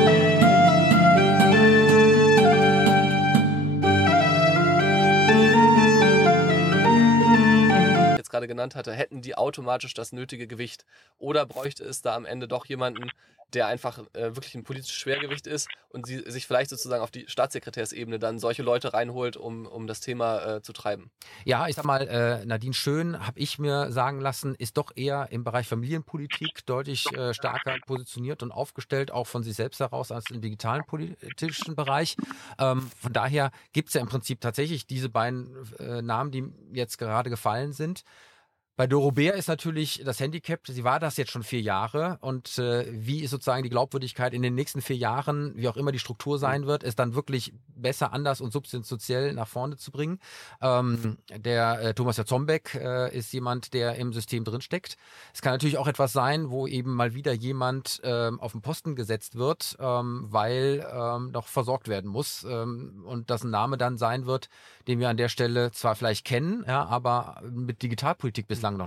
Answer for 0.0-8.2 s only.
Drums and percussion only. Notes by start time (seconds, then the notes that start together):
0.41 riq
0.67 riq
0.91 riq
1.40 riq
1.89 riq
2.13 riq
2.37 riq
2.62 riq
2.86 riq
3.10 riq
3.35 riq